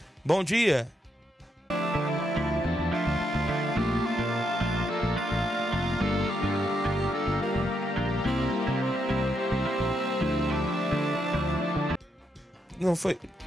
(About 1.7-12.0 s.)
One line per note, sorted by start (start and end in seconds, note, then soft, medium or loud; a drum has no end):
1.70 2.64 D3 medium
1.70 2.88 F3 medium
1.70 3.74 F3 medium
1.70 2.65 A3 medium
1.70 2.89 A3 medium
1.70 2.11 D4 loud
1.70 2.67 D4 medium
1.70 2.89 D4 medium
1.70 2.90 E4 medium
1.70 8.21 D5 medium
1.70 3.72 E5 medium
1.70 3.74 A5 medium
1.80 muted clean electric guitar stroke soft
1.94 2.15 D3 loud
1.94 2.06 F3 soft
1.94 2.07 A3 medium
1.94 2.07 E4 medium
2.08 2.66 E4 loud
2.08 muted clean electric guitar stroke soft
2.22 muted clean electric guitar stroke soft
2.36 2.57 D2 medium
2.36 2.56 F3 medium
2.36 2.50 A3 medium
2.36 2.49 E4 medium
2.50 muted clean electric guitar stroke soft
2.64 2.75 E2 loud
2.64 3.77 D3 medium
2.64 3.79 A3 medium
2.64 6.17 D4 medium
2.64 muted clean electric guitar stroke soft
2.78 2.89 E2 medium
2.78 muted clean electric guitar stroke soft
2.92 3.12 F3 medium
2.92 3.76 F3 soft
2.92 3.74 A3 soft
2.92 3.06 A3 medium
2.92 3.76 D4 soft
2.92 3.05 E4 medium
2.92 3.80 F4 loud
2.92 3.77 E5 soft
3.06 3.17 D2 medium
3.06 muted clean electric guitar stroke medium
3.20 muted fretless electric bass stroke soft
3.34 3.45 D2 medium
3.34 muted clean electric guitar stroke soft
3.48 3.69 D3 medium
3.48 3.68 F3 medium
3.48 3.62 A3 medium
3.48 3.61 E4 medium
3.62 muted clean electric guitar stroke soft
3.75 3.97 A#1 loud
3.75 4.87 A#2 medium
3.75 4.89 F3 medium
3.75 5.96 A3 medium
3.75 4.02 A3 loud
3.75 5.97 A#3 medium
3.75 4.91 A#3 medium
3.75 4.02 D4 loud
3.75 5.97 D4 medium
3.75 4.03 F4 loud
3.75 5.97 F4 medium
3.75 4.08 G4 loud
3.75 8.21 F5 medium
3.75 5.99 A5 medium
3.75 10.17 A#5 medium
4.04 4.91 F4 loud
4.04 muted clean electric guitar stroke soft
4.18 4.39 A#2 medium
4.18 4.31 A3 medium
4.18 4.32 D4 medium
4.18 4.32 F4 medium
4.33 muted clean electric guitar stroke soft
4.47 muted clean electric guitar stroke soft
4.60 4.82 A#1 medium
4.60 4.80 A3 medium
4.60 4.74 D4 medium
4.60 4.73 F4 medium
4.75 muted clean electric guitar stroke soft
4.88 6.00 A#2 medium
4.88 6.01 F3 medium
4.88 6.03 A#3 medium
4.88 5.17 A4 loud
4.88 muted clean electric guitar stroke soft
5.02 5.13 A#1 medium
5.02 muted clean electric guitar stroke soft
5.16 5.36 A3 medium
5.16 5.30 D4 medium
5.16 5.29 F4 medium
5.16 6.04 F4 loud
5.30 5.41 A1 medium
5.30 muted clean electric guitar stroke soft
5.58 muted clean electric guitar stroke soft
5.72 5.94 F1 medium
5.72 5.92 A3 medium
5.72 5.86 D4 medium
5.72 5.85 F4 loud
5.86 muted clean electric guitar stroke medium
6.00 6.22 G1 loud
6.00 7.11 G2 medium
6.00 7.13 D3 medium
6.00 8.21 G3 medium
6.00 7.15 G3 medium
6.00 6.26 A#3 medium
6.00 8.21 A#3 medium
6.00 6.27 D4 medium
6.00 8.21 D4 medium
6.00 6.27 F4 loud
6.00 8.22 F4 medium
6.00 10.17 G4 medium
6.00 6.32 A4 loud
6.29 7.16 G4 loud
6.29 muted clean electric guitar stroke soft
6.42 6.64 G2 loud
6.42 6.56 A#3 medium
6.42 6.56 D4 medium
6.42 6.56 F4 medium
6.57 muted clean electric guitar stroke soft
6.70 muted clean electric guitar stroke medium
6.84 7.06 G1 medium
6.84 7.04 A#3 medium
6.84 6.98 D4 loud
6.84 6.97 F4 loud
6.99 muted clean electric guitar stroke medium
7.12 8.25 G2 medium
7.12 8.24 D3 medium
7.12 8.25 G3 medium
7.12 7.42 A4 medium
7.12 muted clean electric guitar stroke soft
7.26 7.37 G1 medium
7.26 muted clean electric guitar stroke medium
7.43 7.95 A#3 medium
7.55 7.66 F1 medium
7.55 muted clean electric guitar stroke soft
7.82 muted clean electric guitar stroke soft
7.96 8.18 A#1 medium
7.96 8.16 A#3 medium
7.96 8.10 D4 medium
7.96 8.09 F4 loud
8.11 muted clean electric guitar stroke soft
8.24 8.46 C2 loud
8.24 9.36 C3 medium
8.24 10.17 G3 medium
8.24 8.50 G3 loud
8.24 9.36 G3 medium
8.24 10.17 A#3 medium
8.24 8.51 A#3 medium
8.24 10.18 C4 medium
8.24 8.56 C4 medium
8.24 9.37 C4 medium
8.24 8.51 E4 loud
8.24 10.18 E4 medium
8.24 10.19 C5 medium
8.24 11.96 E5 medium
8.53 8.85 A#3 medium
8.53 muted clean electric guitar stroke soft
8.67 8.88 C3 loud
8.67 8.80 G3 medium
8.67 8.80 A#3 medium
8.67 8.81 E4 medium
8.81 9.38 C4 medium
8.81 muted clean electric guitar stroke medium
8.95 muted clean electric guitar stroke soft
9.09 9.30 C2 medium
9.09 9.29 G3 medium
9.09 9.23 A#3 loud
9.09 9.22 E4 medium
9.23 muted clean electric guitar stroke soft
9.37 10.21 C3 medium
9.37 10.21 G3 medium
9.37 10.20 C4 medium
9.37 10.53 C4 loud
9.37 muted clean electric guitar stroke medium
9.51 9.62 C2 loud
9.51 muted clean electric guitar stroke soft
9.65 9.85 G3 medium
9.65 9.79 A#3 medium
9.65 9.78 E4 medium
9.79 9.90 A#1 medium
9.79 muted clean electric guitar stroke medium
10.07 muted clean electric guitar stroke soft
10.20 10.64 D2 medium
10.20 11.61 D3 medium
10.20 11.96 F3 medium
10.20 10.41 F3 medium
10.20 11.96 F3 medium
10.20 11.96 A3 medium
10.20 10.35 A3 medium
10.20 10.79 A3 medium
10.20 10.77 D4 medium
10.20 11.96 D4 medium
10.20 10.34 E4 loud
10.20 11.96 E4 medium
10.20 11.96 D5 medium
10.20 11.96 A5 medium
10.35 muted clean electric guitar stroke soft
10.49 10.75 F3 medium
10.49 10.75 A3 medium
10.49 11.96 D4 loud
10.49 10.76 E4 loud
10.77 11.62 A3 soft
10.77 11.62 D4 medium
10.77 muted clean electric guitar stroke soft
10.91 11.13 D3 medium
10.91 11.04 F3 medium
10.91 11.05 A3 medium
10.91 11.05 E4 medium
11.05 muted clean electric guitar stroke soft
11.19 muted clean electric guitar stroke soft
11.33 11.55 D2 medium
11.33 11.53 F3 medium
11.33 11.47 A3 medium
11.33 11.46 E4 medium
11.47 muted clean electric guitar stroke soft
11.61 11.96 D3 medium
11.61 11.96 A3 loud
11.61 11.96 D4 loud
11.61 muted clean electric guitar stroke medium
11.75 11.86 D3 loud
11.75 muted clean electric guitar stroke soft
11.89 11.96 E2 medium
11.89 11.96 F3 medium
11.89 11.96 A3 medium
11.89 11.96 E4 loud